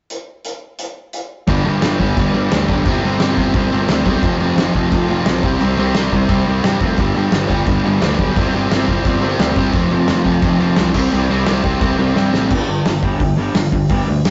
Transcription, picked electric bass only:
1.48 G1
1.65 G1
1.82 G1
2.00 G1
2.17 G1
2.35 G1
2.52 D2
2.68 B1
2.86 G1
3.04 G1
3.20 G1
3.37 G1
3.54 G1
3.73 G1
3.89 D2
4.06 B1
4.23 F1
4.40 F1
4.57 F1
4.75 F1
4.92 F1
5.09 F1
5.27 B1
5.43 C2
5.61 C2
5.78 C2
5.95 C2
6.12 C2
6.29 C2
6.47 C2
6.64 G2
6.81 F1
6.98 G1
7.15 G1
7.32 G1
7.50 G1
7.67 G1
7.84 G1
8.01 D2
8.19 B1
8.36 G1
8.54 G1
8.72 G1
8.88 G1
9.05 G1
9.22 G1
9.39 D2
9.56 G1
9.74 F1
9.93 F1
10.09 F1
10.25 F1
10.43 F1
10.61 F1
10.79 C2
10.94 C2
11.13 C2
11.31 C2
11.48 C2
11.63 C2
11.82 C2
11.99 C2
12.16 G2
12.34 A1
12.50 G1
12.69 G1
12.86 G1
13.03 G1
13.20 G1
13.37 G1
13.55 G1
13.72 G1
13.89 G1
14.08 D2
14.26 G1

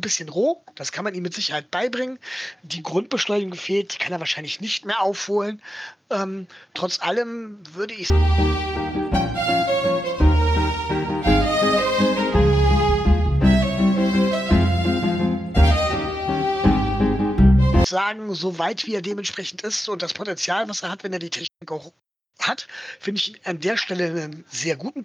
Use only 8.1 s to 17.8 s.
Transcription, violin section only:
Already playing: G4
9.15 G5
9.35 F5
9.69 C#5
10.04 C5
10.15 C5
10.21 A#4
11.23 F5 G5
11.44 D#5
11.79 C5
12.17 A#4
12.33 G#4
13.44 E5
13.62 C#5
13.99 C5
14.34 E5
14.50 F5
15.56 F5
15.63 F5 G5
15.73 D#5
15.90 G4
17.59 C5
17.74 C5

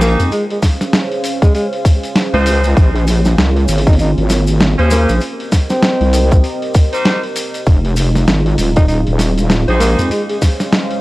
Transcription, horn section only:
Already playing: D#4 G4 G#4 C5
2.34 D#4 F4 G#4 C5
4.78 C#4 F4 G#4 C5
6.93 D#4 G4 A#4 C5
9.68 D#4 G4 G#4 C5

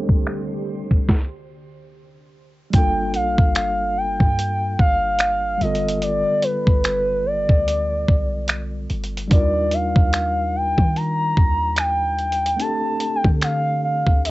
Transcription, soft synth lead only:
2.74 G5
3.15 F5
3.56 F5
3.97 G5
4.79 F5
5.62 D#5
6.02 D5
6.43 B4
7.26 D5
9.32 D5
9.73 F5
10.56 G5
10.96 A#5
11.79 G5
12.61 A5
13.16 G5
13.44 F5
13.85 F5
14.25 D#5

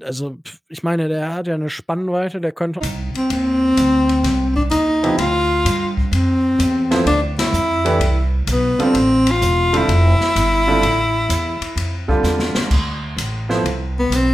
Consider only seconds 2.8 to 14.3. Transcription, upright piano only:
5.03 C3 F3 B3 E4 G4
6.91 F3 B3 E4 A4 C5
7.85 E3 A3 D4 G4 B4
8.79 D3 G3 C4 F4 A4
9.73 D3 G3 C4 F4 A4
10.67 D3 G3 C4 F4 A4
12.08 D3 G3 C4 F4 A4
13.49 F3 B3 E4 A4 C5

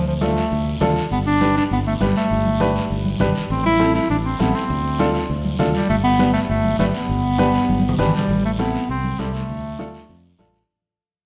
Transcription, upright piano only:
0.21 D4 F4 A4
0.81 D4 F4 A4
1.41 D4 G4 B4
2.00 D4 G4 B4
2.60 D4 G4 B4
3.20 D4 G4 B4
3.79 C4 E4 A4
4.39 C4 E4 A4
4.99 D4 F4 A4
5.59 D4 F4 A4
6.19 D4 G4 B4
6.79 D4 G4 B4
7.38 D4 G4 B4
7.99 D4 G4 B4
8.59 C4 E4 A4
9.19 C4 E4 A4
9.79 D4 F4 A4
10.39 D4 F4 A4

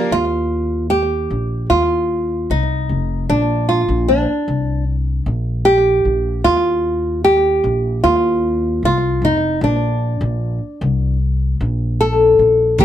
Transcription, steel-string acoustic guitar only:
Already playing: F3 A#3 D4 A#4
12.78 D#3 F3 A#3 F4 G4

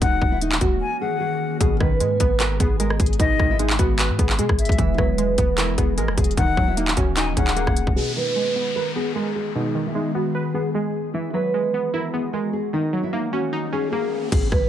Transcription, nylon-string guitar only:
0.02 D#4
0.32 E4
0.42 D#4
0.61 F#4
1.01 G#4
1.20 G#4
1.60 G#4
1.81 B4
2.40 A#4
2.60 G#4
2.80 A#4
3.00 G#4
3.20 D#4
3.51 E4
3.60 D#4
3.79 F#4
4.18 G#4
4.39 G#4
4.78 E4
4.98 B4
5.58 A#4
5.78 G#4
5.98 A#4
6.17 G#4
6.38 D#4
6.68 E4
6.78 D#4
6.97 F#4
7.37 G#4
7.56 G#4
7.96 G#4
8.17 B4
8.76 A#4
8.96 G#4
9.15 A#4
9.35 G#4
9.56 D#4
9.86 E4
9.95 D#4
10.15 F#4
10.54 G#4
10.75 G#4
11.14 E4
11.33 B4
11.94 A#4
12.13 G#4
12.33 A#4
12.53 G#4
12.74 D#4
13.03 E4
13.13 D#4
13.32 F#4
13.73 G#4
13.92 G#4
14.32 G#4
14.52 B4

